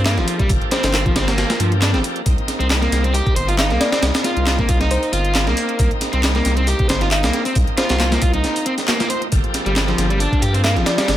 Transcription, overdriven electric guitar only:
0.06 A#3
0.18 F3
0.39 G3
0.72 C4
1.06 F3
1.16 C4
1.28 A#3
1.60 F3
1.82 D4
1.94 C4
2.60 C4
2.82 A#3
3.04 C4
3.14 G4
3.36 C5
3.48 F4
3.58 D#4
3.71 A#3
3.92 C4
4.24 F4
4.59 A#3
4.69 F4
4.81 D#4
5.13 F4
5.47 A#3
6.13 C4
6.35 A#3
6.57 C4
6.67 G4
6.89 C5
7.01 F4
7.11 D#4
7.23 A#3
7.46 C4
7.78 F4
8.12 A#3
8.22 F4
8.34 D#4
8.66 C4
8.88 A#3
9.00 A#3
9.10 C5
9.66 G3
9.88 F3
10.10 G3
10.20 D4
10.42 G4
10.54 C4
10.64 A#3
10.76 F3
10.98 G3

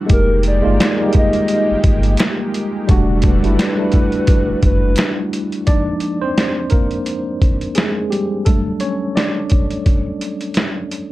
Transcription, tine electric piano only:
Already playing: G3 A3 D4 E4
0.06 G#3 A#3 D#4 G4
0.62 G#3 A#3 D#4 F4
1.01 G3 A#3 D#4 G4
1.08 G#3
2.87 G3 A3 D4 F#4
3.42 G3 A3 D4 E4
3.77 G3 A3 D4 E4
5.67 F3 G#3 A#3 D4 D#4 D5
6.21 C4 C5
6.70 A#3 A#4
7.75 G#3 G#4
8.10 G3 G4
8.45 F#3 G3 A3 D4 A4
8.81 C#4 C#5
9.16 D4 D5

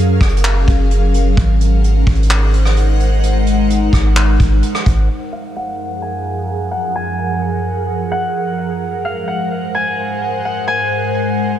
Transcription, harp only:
5.32 F5
5.56 F#5
6.02 G#5
6.71 F#5
6.95 G#5
8.12 F#5
9.05 F5
9.28 F#5
9.75 G#5
10.45 F#5
10.68 G#5

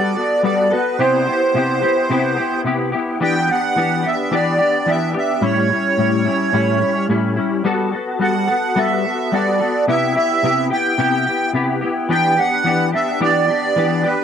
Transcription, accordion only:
Already playing: D5
0.43 D5
0.71 B4
0.99 C5
3.23 G5
3.51 F#5
4.07 E5
4.34 D5
4.90 E5
5.18 E5
5.45 C#5
8.23 F#5
8.78 E5
9.33 D5
9.88 E5
10.17 E5
10.73 G5
12.12 G5
12.39 F#5
12.95 E5
13.23 D5
14.05 B4

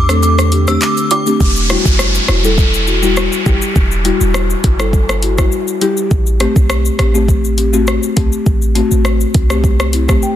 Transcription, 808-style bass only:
Already playing: E2
1.40 E1
1.85 F#1
2.29 E1
3.46 G1
3.76 E1
4.21 E1
4.64 G1
6.11 A1
6.56 B1
6.99 A1
8.17 C2
8.46 A1
8.91 A1
9.35 C2

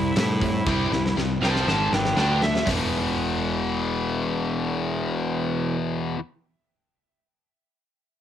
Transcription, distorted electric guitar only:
Already playing: C3 G3
0.16 C3 G3
0.42 C3 G3
0.67 C3 G3 C4
0.92 C3 G3
1.17 C3 G3
1.42 C3 G3 C4
1.67 G#2 D#3 G#3
1.93 G#2 D#3
2.16 D3 A3 D4
2.41 D3 A3
2.66 E2 B2
2.70 E3

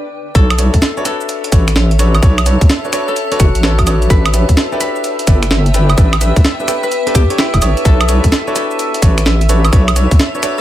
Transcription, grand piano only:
0.35 D4 F#4 A4 B4 C#5
0.58 D4 F#4 A4 B4 C#5
0.97 D4 F#4 A4 B4 C#5
1.05 D4 F#4 A4 B4 C#5
1.52 D4 F#4 A4 B4 C#5
1.99 D4 F#4 A4 B4 C#5
2.23 D4 F#4 A4 B4 C#5
2.46 D4 F#4 A4 B4 C#5
2.85 D4 F#4 A4 B4 C#5
2.93 D4 F#4 A4 B4 C#5
3.32 D4 F#4 A4 B4 C#5
3.63 D4 F#4 A4 B4 C#5
3.87 D4 F#4 A4 B4 C#5
4.10 D4 E4 G4 A4 B4
4.33 D4 E4 G4 A4 B4
4.72 D4 E4 G4 A4 B4
4.80 D4 E4 G4 A4 B4
5.27 D4 E4 G4 A4 B4
5.74 D4 E4 G4 A4 B4
5.98 D4 E4 G4 A4 B4
6.21 D4 E4 G4 A4 B4
6.60 D4 E4 G4 A4 B4
6.68 D4 E4 G4 A4 B4
7.07 D4 E4 G4 A4 B4
7.30 D4 E4 G4 A4 C#5
7.62 D4 E4 G4 A4 C#5
7.85 D4 F#4 A4 B4 C#5
8.09 D4 F#4 A4 B4 C#5
8.47 D4 F#4 A4 B4 C#5
8.55 D4 F#4 A4 B4 C#5
9.02 D4 F#4 A4 B4 C#5
9.49 D4 F#4 A4 B4 C#5
9.73 D4 F#4 A4 B4 C#5
9.96 D4 F#4 A4 B4 C#5
10.35 D4 F#4 A4 B4 C#5
10.43 D4 F#4 A4 B4 C#5

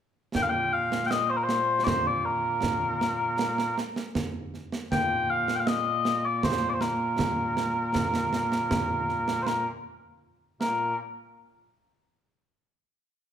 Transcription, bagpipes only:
0.35 A#2 A#3 G5
0.42 F5
0.49 G5
0.73 F5
1.06 D#5 G5
1.30 C5
1.37 A#4
1.43 C5
1.84 C5 D5
2.07 D5
2.25 A#4
4.91 A#2 A#3 G5
5.30 F5
5.56 G5
5.60 F5
5.67 D#5
6.25 D5
6.36 D5
6.44 C5
6.69 D5
6.74 C5
6.81 A#4
9.43 C5
9.47 A#4
10.61 A#2 A#3 A#4

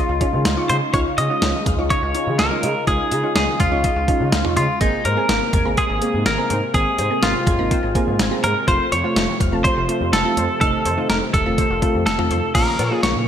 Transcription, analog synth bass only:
0.09 C#2
0.33 C#3
0.45 C#2
0.69 C#3
0.94 C#2
1.18 C#3
1.42 C#2
1.66 C#2
1.78 C#2
2.03 C#2
2.27 C#3
2.39 C#2
2.63 C#3
2.87 C#2
3.12 C#3
3.36 C#2
3.60 C#2
3.72 C#2
3.96 C#2
4.20 C#3
4.32 C#2
4.57 C#3
4.81 G#1
5.05 G#2
5.29 G#1
5.53 G#1
5.65 G#1
5.90 G#1
6.14 G#2
6.26 G#1
6.50 G#2
6.74 G#1
6.98 G#2
7.23 G#1
7.47 G#1
7.59 G#1
7.83 G#1
8.07 G#2
8.19 G#1
8.44 G#2
8.68 F1
8.92 F2
9.16 F1
9.40 F1
9.52 F1
9.77 F1
10.01 F2
10.13 F1
10.37 F2
10.61 F1
10.85 F2
11.10 F1
11.34 F1
11.46 F1
11.70 F1
11.94 F2
12.06 F1
12.30 F2
12.55 A#1
12.79 A#2
13.03 A#1
13.15 A#2

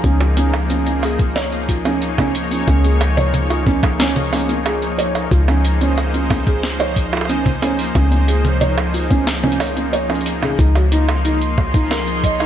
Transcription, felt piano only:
0.04 C#4
0.37 C#4
0.70 C#4
0.86 C#4
1.03 G#4
1.36 C#5
1.69 F4
1.85 C#4
2.18 C#4
2.51 C#4
2.68 C#4
2.84 G#4
3.17 C#5
3.50 F4
3.67 C#4
3.99 C#4
4.32 C#4
4.49 C#4
4.65 G#4
4.98 C#5
5.31 F4
5.48 C#4
5.81 C#4
6.14 C#4
6.30 C#4
6.47 G#4
6.80 C#5
7.13 F4
7.29 C#4
7.62 C#4
7.95 C#4
8.12 C#4
8.28 G#4
8.61 C#5
8.94 F4
9.10 C#4
9.43 C#4
9.60 C#5
9.76 C#4
9.93 C#5
10.09 C#4
10.42 C#3
10.59 D#4
10.75 F#4
10.92 D#4
11.25 D#4
11.74 D#4
11.91 A#4
12.24 D#5
12.40 D#4

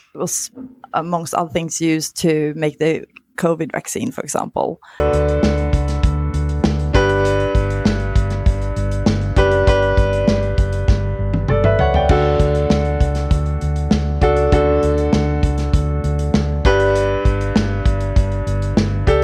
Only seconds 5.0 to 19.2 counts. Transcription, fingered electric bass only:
5.13 D2
5.43 D2
5.73 C#2
6.03 D2
6.34 D2
6.64 D2
6.94 G1
7.55 G1
7.85 G1
8.16 G1
8.46 G1
8.76 G1
9.07 G1
9.37 F#1
9.68 G1
9.98 G1
10.28 G1
10.58 F#1
10.88 G1
11.19 G1
11.49 G1
11.80 C#2
12.10 D2
12.40 D2
12.70 D2
13.01 C#2
13.31 D2
13.62 D2
13.92 D2
14.22 C#2
14.52 D2
14.83 D2
15.14 D2
15.43 C#2
15.74 D2
16.04 D2
16.35 D2
16.65 G1
17.25 G1
17.56 G1
17.86 G1
18.17 G1
18.46 G1
18.77 G1
19.07 C#2

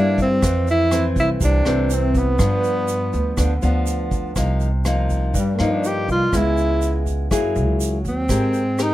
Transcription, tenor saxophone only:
Already playing: D4
0.22 C4
0.70 E4
1.20 E4
1.44 D4
1.93 C4
2.18 B3
5.38 G3
5.55 A#3
5.71 D4
5.87 G4
6.11 F4
6.36 E4
8.08 C4
8.82 D#4

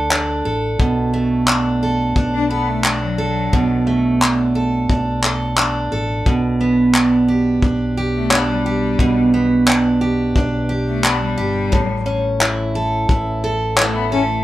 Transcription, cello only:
2.34 D4
2.51 B3
2.68 A3
3.02 F#3
8.16 A3
8.33 B3
8.50 G3
10.88 A3
11.05 B3
11.22 G3
13.79 A3
13.95 B3
14.13 C#4
14.29 A3

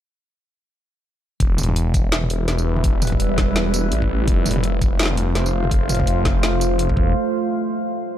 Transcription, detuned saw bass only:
1.40 E1
2.48 E1
2.84 E1
3.92 A1
4.28 F1
5.35 F1
5.71 F1
6.97 E1

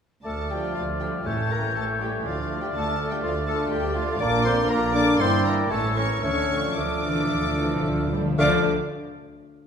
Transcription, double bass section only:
0.25 D2
0.76 D2
1.26 A1
1.76 A1
2.25 D2
2.74 D2
3.23 D2
3.72 D2
4.21 A#1
4.71 A#1
5.20 G1
5.71 A1
6.24 D2
6.78 D2
7.31 D2
7.86 D2
8.39 D2

